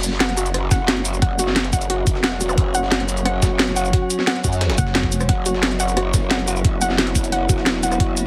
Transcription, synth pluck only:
0, 0, Header, 1, 2, 480
1, 0, Start_track
1, 0, Tempo, 338983
1, 1729, Time_signature, 4, 2, 24, 8
1, 11709, End_track
2, 0, Start_track
2, 0, Title_t, "Synth pluck"
2, 0, Program_c, 0, 84
2, 287, Note_on_c, 0, 78, 102
2, 366, Note_off_c, 0, 78, 0
2, 528, Note_on_c, 0, 66, 78
2, 606, Note_off_c, 0, 66, 0
2, 1007, Note_on_c, 0, 78, 101
2, 1086, Note_off_c, 0, 78, 0
2, 1248, Note_on_c, 0, 66, 77
2, 1326, Note_off_c, 0, 66, 0
2, 1727, Note_on_c, 0, 78, 101
2, 1806, Note_off_c, 0, 78, 0
2, 1968, Note_on_c, 0, 66, 78
2, 2046, Note_off_c, 0, 66, 0
2, 2448, Note_on_c, 0, 78, 107
2, 2526, Note_off_c, 0, 78, 0
2, 2688, Note_on_c, 0, 66, 81
2, 2766, Note_off_c, 0, 66, 0
2, 3168, Note_on_c, 0, 78, 100
2, 3246, Note_off_c, 0, 78, 0
2, 3408, Note_on_c, 0, 66, 75
2, 3486, Note_off_c, 0, 66, 0
2, 3887, Note_on_c, 0, 78, 106
2, 3966, Note_off_c, 0, 78, 0
2, 4128, Note_on_c, 0, 66, 76
2, 4206, Note_off_c, 0, 66, 0
2, 4608, Note_on_c, 0, 78, 101
2, 4686, Note_off_c, 0, 78, 0
2, 4847, Note_on_c, 0, 66, 78
2, 4926, Note_off_c, 0, 66, 0
2, 5327, Note_on_c, 0, 78, 101
2, 5406, Note_off_c, 0, 78, 0
2, 5568, Note_on_c, 0, 66, 84
2, 5646, Note_off_c, 0, 66, 0
2, 6048, Note_on_c, 0, 78, 102
2, 6126, Note_off_c, 0, 78, 0
2, 6288, Note_on_c, 0, 66, 76
2, 6366, Note_off_c, 0, 66, 0
2, 6768, Note_on_c, 0, 78, 105
2, 6846, Note_off_c, 0, 78, 0
2, 7009, Note_on_c, 0, 66, 76
2, 7087, Note_off_c, 0, 66, 0
2, 7489, Note_on_c, 0, 78, 101
2, 7567, Note_off_c, 0, 78, 0
2, 7730, Note_on_c, 0, 66, 78
2, 7807, Note_off_c, 0, 66, 0
2, 8210, Note_on_c, 0, 78, 106
2, 8287, Note_off_c, 0, 78, 0
2, 8451, Note_on_c, 0, 66, 82
2, 8528, Note_off_c, 0, 66, 0
2, 8930, Note_on_c, 0, 78, 101
2, 9007, Note_off_c, 0, 78, 0
2, 9169, Note_on_c, 0, 66, 77
2, 9247, Note_off_c, 0, 66, 0
2, 9649, Note_on_c, 0, 78, 104
2, 9726, Note_off_c, 0, 78, 0
2, 9889, Note_on_c, 0, 66, 79
2, 9967, Note_off_c, 0, 66, 0
2, 10369, Note_on_c, 0, 78, 102
2, 10447, Note_off_c, 0, 78, 0
2, 10608, Note_on_c, 0, 66, 78
2, 10686, Note_off_c, 0, 66, 0
2, 11089, Note_on_c, 0, 78, 98
2, 11167, Note_off_c, 0, 78, 0
2, 11328, Note_on_c, 0, 66, 83
2, 11406, Note_off_c, 0, 66, 0
2, 11709, End_track
0, 0, End_of_file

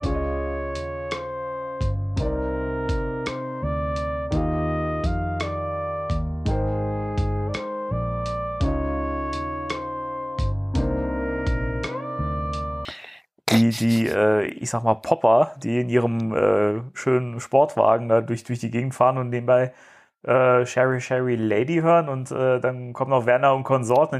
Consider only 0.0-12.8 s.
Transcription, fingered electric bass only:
0, 0, Header, 1, 3, 480
1, 0, Start_track
1, 0, Tempo, 714286
1, 25, Time_signature, 6, 3, 24, 8
1, 8635, End_track
2, 0, Start_track
2, 0, Title_t, "Fingered electric bass"
2, 0, Program_c, 0, 33
2, 27, Note_on_c, 0, 37, 95
2, 512, Note_off_c, 0, 37, 0
2, 512, Note_on_c, 0, 39, 73
2, 1201, Note_off_c, 0, 39, 0
2, 1220, Note_on_c, 0, 31, 73
2, 1438, Note_off_c, 0, 31, 0
2, 1464, Note_on_c, 0, 36, 93
2, 1947, Note_off_c, 0, 36, 0
2, 1947, Note_on_c, 0, 34, 83
2, 2162, Note_off_c, 0, 34, 0
2, 2436, Note_on_c, 0, 38, 80
2, 2884, Note_off_c, 0, 38, 0
2, 2908, Note_on_c, 0, 39, 96
2, 3359, Note_off_c, 0, 39, 0
2, 3388, Note_on_c, 0, 41, 66
2, 4079, Note_off_c, 0, 41, 0
2, 4104, Note_on_c, 0, 39, 71
2, 4320, Note_off_c, 0, 39, 0
2, 4349, Note_on_c, 0, 32, 96
2, 4800, Note_off_c, 0, 32, 0
2, 4831, Note_on_c, 0, 31, 72
2, 5044, Note_off_c, 0, 31, 0
2, 5316, Note_on_c, 0, 34, 79
2, 5763, Note_off_c, 0, 34, 0
2, 5791, Note_on_c, 0, 37, 88
2, 6280, Note_off_c, 0, 37, 0
2, 6280, Note_on_c, 0, 39, 84
2, 6965, Note_off_c, 0, 39, 0
2, 6984, Note_on_c, 0, 31, 72
2, 7200, Note_off_c, 0, 31, 0
2, 7232, Note_on_c, 0, 36, 94
2, 7681, Note_off_c, 0, 36, 0
2, 7712, Note_on_c, 0, 34, 80
2, 7925, Note_off_c, 0, 34, 0
2, 8191, Note_on_c, 0, 38, 87
2, 8635, Note_off_c, 0, 38, 0
2, 8635, End_track
3, 0, Start_track
3, 0, Title_t, "Muted fingered electric bass strokes"
3, 2195, Note_on_c, 9, 29, 44
3, 2262, Note_off_c, 9, 29, 0
3, 5075, Note_on_c, 9, 29, 42
3, 5142, Note_off_c, 9, 29, 0
3, 7956, Note_on_c, 9, 29, 43
3, 8023, Note_off_c, 9, 29, 0
3, 8635, End_track
0, 0, End_of_file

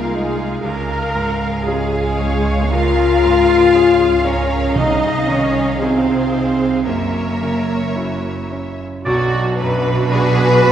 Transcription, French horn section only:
0, 0, Header, 1, 2, 480
1, 0, Start_track
1, 0, Tempo, 1005025
1, 314, Time_signature, 4, 2, 24, 8
1, 795, Tempo, 1060071
1, 1275, Tempo, 1023891
1, 2715, Tempo, 1083032
1, 4155, Tempo, 1058201
1, 4914, End_track
2, 0, Start_track
2, 0, Title_t, "French horn section"
2, 0, Program_c, 0, 60
2, 0, Note_on_c, 0, 58, 91
2, 71, Note_off_c, 0, 58, 0
2, 72, Note_on_c, 0, 56, 77
2, 313, Note_off_c, 0, 56, 0
2, 781, Note_on_c, 0, 56, 93
2, 1251, Note_off_c, 0, 56, 0
2, 1266, Note_on_c, 0, 65, 110
2, 1986, Note_off_c, 0, 65, 0
2, 1992, Note_on_c, 0, 61, 90
2, 2230, Note_on_c, 0, 63, 96
2, 2232, Note_off_c, 0, 61, 0
2, 2468, Note_on_c, 0, 61, 90
2, 2473, Note_off_c, 0, 63, 0
2, 2708, Note_off_c, 0, 61, 0
2, 2710, Note_on_c, 0, 60, 82
2, 3183, Note_off_c, 0, 60, 0
2, 3185, Note_on_c, 0, 58, 72
2, 3915, Note_off_c, 0, 58, 0
2, 4637, Note_on_c, 0, 59, 90
2, 4914, Note_off_c, 0, 59, 0
2, 4914, End_track
0, 0, End_of_file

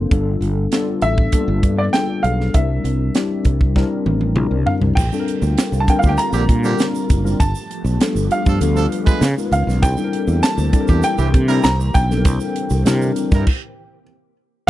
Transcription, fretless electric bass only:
0, 0, Header, 1, 2, 480
1, 0, Start_track
1, 0, Tempo, 607287
1, 89, Time_signature, 4, 2, 24, 8
1, 11614, End_track
2, 0, Start_track
2, 0, Title_t, "Fretless electric bass"
2, 0, Program_c, 0, 35
2, 90, Note_on_c, 0, 31, 95
2, 284, Note_off_c, 0, 31, 0
2, 322, Note_on_c, 0, 31, 86
2, 519, Note_off_c, 0, 31, 0
2, 808, Note_on_c, 0, 33, 83
2, 1003, Note_off_c, 0, 33, 0
2, 1168, Note_on_c, 0, 31, 91
2, 1266, Note_off_c, 0, 31, 0
2, 1288, Note_on_c, 0, 43, 79
2, 1483, Note_off_c, 0, 43, 0
2, 1770, Note_on_c, 0, 35, 82
2, 1964, Note_off_c, 0, 35, 0
2, 2009, Note_on_c, 0, 36, 85
2, 2203, Note_off_c, 0, 36, 0
2, 2247, Note_on_c, 0, 36, 80
2, 2442, Note_off_c, 0, 36, 0
2, 2729, Note_on_c, 0, 36, 81
2, 3021, Note_off_c, 0, 36, 0
2, 3208, Note_on_c, 0, 33, 76
2, 3446, Note_off_c, 0, 33, 0
2, 3446, Note_on_c, 0, 34, 75
2, 3545, Note_off_c, 0, 34, 0
2, 3564, Note_on_c, 0, 36, 80
2, 3664, Note_off_c, 0, 36, 0
2, 3804, Note_on_c, 0, 36, 67
2, 3904, Note_off_c, 0, 36, 0
2, 3927, Note_on_c, 0, 34, 96
2, 4026, Note_off_c, 0, 34, 0
2, 4284, Note_on_c, 0, 38, 90
2, 4384, Note_off_c, 0, 38, 0
2, 4522, Note_on_c, 0, 36, 82
2, 4623, Note_off_c, 0, 36, 0
2, 4771, Note_on_c, 0, 38, 90
2, 4868, Note_off_c, 0, 38, 0
2, 5000, Note_on_c, 0, 34, 87
2, 5102, Note_off_c, 0, 34, 0
2, 5127, Note_on_c, 0, 46, 83
2, 5323, Note_off_c, 0, 46, 0
2, 5611, Note_on_c, 0, 30, 82
2, 5805, Note_off_c, 0, 30, 0
2, 5847, Note_on_c, 0, 31, 92
2, 5946, Note_off_c, 0, 31, 0
2, 6200, Note_on_c, 0, 35, 91
2, 6302, Note_off_c, 0, 35, 0
2, 6443, Note_on_c, 0, 31, 79
2, 6543, Note_off_c, 0, 31, 0
2, 6690, Note_on_c, 0, 43, 85
2, 6787, Note_off_c, 0, 43, 0
2, 6804, Note_on_c, 0, 38, 87
2, 7000, Note_off_c, 0, 38, 0
2, 7280, Note_on_c, 0, 49, 98
2, 7381, Note_off_c, 0, 49, 0
2, 7521, Note_on_c, 0, 37, 83
2, 7621, Note_off_c, 0, 37, 0
2, 7644, Note_on_c, 0, 35, 83
2, 7766, Note_off_c, 0, 35, 0
2, 7766, Note_on_c, 0, 36, 97
2, 7864, Note_off_c, 0, 36, 0
2, 8121, Note_on_c, 0, 40, 86
2, 8221, Note_off_c, 0, 40, 0
2, 8360, Note_on_c, 0, 38, 79
2, 8461, Note_off_c, 0, 38, 0
2, 8606, Note_on_c, 0, 40, 86
2, 8704, Note_off_c, 0, 40, 0
2, 8841, Note_on_c, 0, 36, 96
2, 8941, Note_off_c, 0, 36, 0
2, 8963, Note_on_c, 0, 48, 91
2, 9159, Note_off_c, 0, 48, 0
2, 9204, Note_on_c, 0, 36, 99
2, 9400, Note_off_c, 0, 36, 0
2, 9444, Note_on_c, 0, 35, 89
2, 9683, Note_off_c, 0, 35, 0
2, 9683, Note_on_c, 0, 36, 98
2, 9782, Note_off_c, 0, 36, 0
2, 10043, Note_on_c, 0, 36, 85
2, 10142, Note_off_c, 0, 36, 0
2, 10161, Note_on_c, 0, 48, 90
2, 10357, Note_off_c, 0, 48, 0
2, 10527, Note_on_c, 0, 43, 86
2, 10624, Note_off_c, 0, 43, 0
2, 11614, End_track
0, 0, End_of_file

